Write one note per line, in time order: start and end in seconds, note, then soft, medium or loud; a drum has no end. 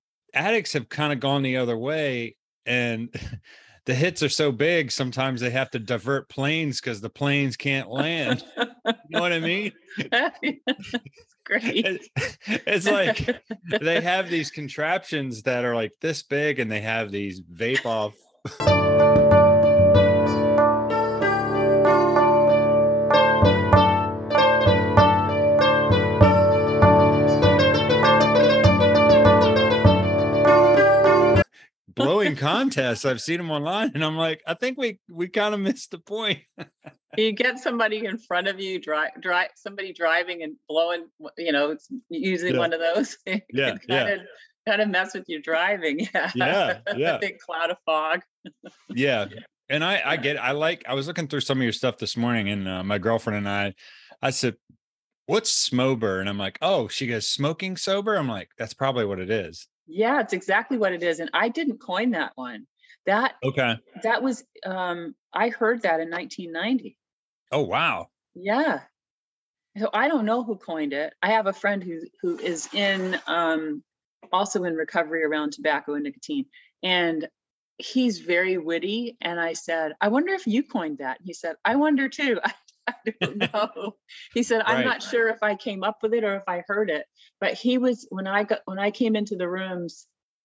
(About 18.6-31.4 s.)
18.60 26.19 D2 medium
18.60 26.19 A2 medium
18.67 18.97 D5 loud
18.67 tabla tin medium
18.67 tabla ge medium
18.98 19.28 D5 soft
18.98 tabla na medium
19.16 tabla ke medium
19.31 19.61 D5 soft
19.31 tabla na medium
19.31 tabla ge medium
19.63 19.92 D5 soft
19.63 tabla te medium
19.79 tabla ge medium
19.94 20.93 B4 medium
19.94 tabla tin medium
19.94 tabla ge medium
20.26 20.56 D5 soft
20.58 tabla na medium
20.90 21.20 A4 medium
21.21 21.86 G4 medium
21.21 tabla tin medium
21.54 21.83 D5 soft
21.85 22.45 F4 medium
21.85 tabla na medium
22.16 22.47 D5 soft
22.16 tabla na medium
22.47 22.78 D5 soft
22.47 tabla tin medium
23.11 23.44 C5 medium
23.11 tabla na medium
23.42 23.75 B4 medium
23.42 tabla tin medium
23.42 tabla ge medium
23.73 24.04 A4 medium
23.73 tabla na medium
23.73 tabla ge medium
24.30 24.36 D5 medium
24.35 24.59 C5 medium
24.35 tabla na medium
24.60 24.66 C5 medium
24.66 24.95 B4 medium
24.66 tabla tin medium
24.66 tabla ge medium
24.97 25.26 A4 medium
24.97 tabla na medium
24.97 tabla ge medium
25.29 25.57 D5 soft
25.59 25.91 C5 medium
25.59 tabla na medium
25.90 26.21 B4 medium
25.90 tabla tin medium
25.90 tabla ge medium
26.20 31.43 D2 medium
26.20 31.43 A2 medium
26.20 27.10 A4 medium
26.20 26.50 D5 soft
26.20 tabla tin loud
26.20 tabla ge medium
26.52 26.65 D5 soft
26.67 26.81 D5 soft
26.82 26.97 D5 soft
26.82 tabla na medium
26.82 tabla ge medium
26.98 27.11 D5 soft
27.12 27.26 D5 soft
27.27 27.56 D5 soft
27.42 27.57 B4 medium
27.42 tabla tin medium
27.42 tabla ge medium
27.59 27.73 C5 loud
27.74 27.89 A4 medium
27.89 28.04 B4 medium
28.03 28.20 C5 loud
28.03 tabla na medium
28.20 28.34 D5 loud
28.35 28.39 B4 medium
28.39 28.48 B4 medium
28.39 28.42 C5 medium
28.49 28.63 C5 medium
28.64 28.80 D5 loud
28.64 tabla tin medium
28.64 tabla ge medium
28.80 28.94 B4 medium
28.95 29.09 D5 medium
28.95 tabla na medium
29.09 29.24 C5 medium
29.09 tabla ke medium
29.25 29.39 B4 medium
29.25 tabla na medium
29.25 tabla ge medium
29.41 29.55 A4 medium
29.56 29.70 C5 medium
29.70 29.85 B4 medium
29.85 30.00 A4 medium
29.85 tabla tin medium
29.85 tabla ge medium
30.03 30.17 D5 soft
30.18 30.32 D5 soft
30.33 30.59 D5 soft
30.45 30.76 F4 loud
30.45 tabla na medium
30.63 30.90 D5 soft
30.74 31.05 G4 medium
30.74 tabla te medium
31.04 31.33 F4 loud
31.04 tabla na medium
31.21 31.43 D5 soft
31.35 31.43 E4 medium
31.35 tabla tin medium
31.35 tabla ge medium